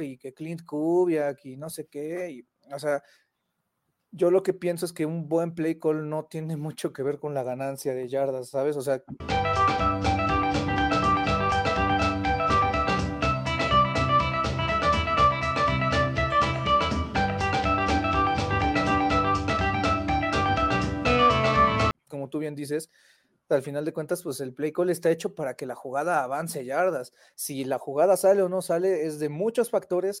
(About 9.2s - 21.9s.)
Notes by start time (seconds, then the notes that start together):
Already playing: E4 G4
9.28 G1 G3 B4 G5, kick, cross-stick, shekere
9.45 E5
9.53 G4 B4, closed hi-hat, shekere
9.68 G5, cross-stick, high conga
9.77 G2 D4 E5, kick, shekere
10.01 E4, cross-stick, closed hi-hat, low conga, shekere
10.06 G2 G5
10.19 E5
10.27 G1 D3 G4 B4, kick, shekere
10.43 G5
10.51 B4, cross-stick, closed hi-hat, high conga, shekere
10.56 G1
10.66 G4, low conga, shekere
10.76 B4 G5, muted nylon-string guitar stroke, kick, shekere
10.91 B1 E5, cross-stick
11.01 G4, closed hi-hat, high conga, low conga, shekere
11.14 G5, shekere
11.24 G1 G3 B4 E5, kick, cross-stick, shekere
11.40 G4
11.50 B4 G5, closed hi-hat, shekere
11.63 E5, cross-stick, high conga, shekere
11.74 G2 D4 G4, kick, shekere
11.90 G5, high conga
11.99 G2 E5, cross-stick, closed hi-hat, low conga, shekere
12.24 G1 D3 B4 G5, kick, shekere
12.40 E5
12.47 G1 G4 B4, cross-stick, closed hi-hat, high conga, shekere
12.61 G5, low conga, shekere
12.73 D4 B4 E5, kick, shekere
12.87 B1 G4, cross-stick, high conga
12.96 closed hi-hat, high conga, low conga, shekere
13.22 C2 C3 C5 E5, kick, cross-stick, shekere
13.46 E4, closed hi-hat, shekere
13.59 G4 E5, cross-stick, high conga
13.71 C3 G3 D5, kick, shekere
13.85 E4
13.95 C3 E4 E5, cross-stick, closed hi-hat, low conga, shekere
14.09 D5
14.19 C2 C3 E4 C5, kick, shekere
14.34 E5
14.44 C2 G4, cross-stick, closed hi-hat, high conga, shekere
14.57 E4, low conga, shekere
14.68 G3 A4 E5, kick, shekere
14.82 E2 D5, cross-stick
14.92 E4, closed hi-hat, high conga, low conga, shekere
15.07 E5, shekere
15.17 C2 C3 C5 D5, kick, cross-stick, shekere
15.32 E4
15.42 E5, muted nylon-string guitar stroke, closed hi-hat, shekere
15.56 D5, cross-stick, high conga
15.66 C3 G3 E4, kick, shekere
15.81 E5
15.91 E4 D5, cross-stick, closed hi-hat, low conga, shekere
15.95 C3
16.15 C2 C3 A4 E5, kick, shekere
16.30 C5 D5
16.39 E4, cross-stick, closed hi-hat, high conga, shekere
16.44 C2
16.53 G4, muted clean electric guitar stroke, shekere
16.65 G3 A4 D5, kick, shekere
16.80 E2 E4, cross-stick
16.90 closed hi-hat, high conga, low conga, shekere
17.05 shekere
17.14 G1 G3 B4 G5, kick, cross-stick, shekere
17.30 muted clean electric guitar stroke
17.38 G4 B4, closed hi-hat, shekere
17.53 G5, cross-stick, high conga
17.61 G2 D4, kick, shekere
17.65 E5
17.78 G4
17.86 G2 E4 G5, cross-stick, closed hi-hat, low conga, shekere
18.04 E5
18.11 G1 D3 G4 B4, kick, shekere
18.27 G5
18.35 G1 B4, cross-stick, closed hi-hat, high conga, shekere
18.49 G4, low conga, shekere
18.59 D4 A4 G5, kick, shekere
18.74 B1 B4 E5, cross-stick
18.85 G4, closed hi-hat, high conga, low conga, shekere
18.98 G5, shekere
19.10 G1 G3 B4 E5, kick, cross-stick, shekere
19.24 G4
19.34 muted nylon-string guitar stroke, closed hi-hat, shekere
19.48 E5, cross-stick, high conga
19.59 G2 D4 G4, kick, shekere
19.74 G5, high conga
19.83 G2 E4 E5, cross-stick, closed hi-hat, low conga, shekere
19.97 shekere
20.07 G1 G5, muted nylon-string guitar stroke, kick, shekere
20.23 E5
20.33 G1 G4 B4, cross-stick, closed hi-hat, high conga, shekere
20.45 G5, low conga, shekere
20.56 D4 B4 E5, kick, shekere
20.70 B1 G4, cross-stick, high conga
20.80 closed hi-hat, high conga, low conga, shekere
21.05 C2 C3 B3 E5, kick, cross-stick, shekere
21.19 D5
21.29 C3 A3 E4, closed hi-hat, shekere
21.33 G4
21.44 E5, cross-stick
21.53 D5, kick, shekere
21.57 G3
21.67 A1 E4, high conga
21.78 E4 E5, cross-stick, closed hi-hat, low conga, shekere